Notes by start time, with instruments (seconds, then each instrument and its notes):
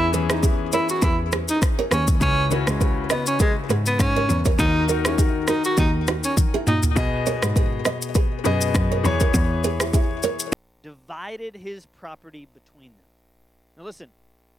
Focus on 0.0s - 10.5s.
Already playing: cello E2, grand piano E3 B3 C#4 G#4
0.12 grand piano E3 B3 C#4 G#4, nylon-string guitar G#4 B4, shaker
0.30 tenor saxophone D#4, nylon-string guitar E4 G#4, cross-stick, shaker
0.43 nylon-string guitar E4 G#4, kick, shaker
0.72 tenor saxophone E4, nylon-string guitar A#4 C#5, shaker
0.89 tenor saxophone F#4, shaker
1.02 cello E2, tenor saxophone E4, nylon-string guitar G#4 B4, kick, shaker
1.32 nylon-string guitar G#4 B4, cross-stick, shaker
1.48 tenor saxophone D#4, shaker
1.62 kick, cross-stick, shaker
1.79 nylon-string guitar A#4 C#5
1.91 cello D#2, tenor saxophone C#4, nylon-string guitar G#4 B4, cross-stick, shaker
2.08 kick, shaker
2.20 cello C#2, grand piano C#3 C#4 E4 B4, tenor saxophone C#4, kick, shaker
2.50 grand piano C#3 C#4 E4 F#4, nylon-string guitar A#4 C#5, shaker
2.67 cello C#2, tenor saxophone G#3, nylon-string guitar G#4 B4, cross-stick, shaker
2.81 nylon-string guitar G#4 B4, kick, shaker
3.10 tenor saxophone B3, nylon-string guitar B4 D#5, cross-stick, shaker
3.27 tenor saxophone C#4, shaker
3.40 tenor saxophone G#3, nylon-string guitar G#4 B4, kick, shaker
3.70 cello G#2, nylon-string guitar G#4 B4, shaker
3.86 tenor saxophone B3, shaker
4.00 cello G#2, tenor saxophone C#4, kick, cross-stick, shaker
4.16 nylon-string guitar A#4 C#5
4.29 cello E2, shaker
4.45 nylon-string guitar A#4 C#5, kick, shaker
4.58 cello D#2, grand piano D#3 D#4 F#4 A#4, tenor saxophone D#4, kick, shaker
4.87 grand piano D#3 D#4 F#4 A#4, nylon-string guitar F#4 A#4, shaker
5.05 tenor saxophone C#4, nylon-string guitar E4 G#4, cross-stick, shaker
5.18 nylon-string guitar D#4 G#4, kick, shaker
5.48 tenor saxophone D#4, nylon-string guitar F#4 A#4, cross-stick, shaker
5.64 tenor saxophone F#4, shaker
5.77 cello D#2, tenor saxophone D#4, nylon-string guitar D#4 F#4, kick, shaker
6.07 nylon-string guitar D#4 F#4, cross-stick, shaker
6.24 tenor saxophone C#4, shaker
6.37 kick, high tom, shaker
6.54 nylon-string guitar E4 G#4
6.67 cello A#2, tenor saxophone D#4, nylon-string guitar D#4 F#4, mid tom, shaker
6.83 floor tom, shaker
6.95 grand piano B2 B3 G#4 D#5, cello B2, kick, shaker
7.26 nylon-string guitar A#4 C#5, shaker
7.42 cello G#2, nylon-string guitar G#4 B4, cross-stick, shaker
7.56 nylon-string guitar G#4 B4, kick, shaker
7.85 nylon-string guitar B4 D#5, cross-stick, shaker
8.02 shaker
8.15 nylon-string guitar G#4 B4, kick, shaker
8.44 cello F#2, grand piano B2 B3 G#4 D#5, nylon-string guitar G#4 B4, shaker
8.61 shaker
8.75 cello F#2, kick, cross-stick, shaker
8.91 nylon-string guitar A#4 C#5
9.03 cello E2, grand piano E3 B3 G#4 C#5, shaker
9.20 nylon-string guitar A#4 C#5, kick, shaker
9.34 cello E2, kick, shaker
9.64 nylon-string guitar G#4 B4, shaker
9.80 nylon-string guitar E4 G#4, cross-stick, shaker
9.93 nylon-string guitar E4 G#4, kick, shaker
10.23 nylon-string guitar A#4 C#5, shaker
10.40 shaker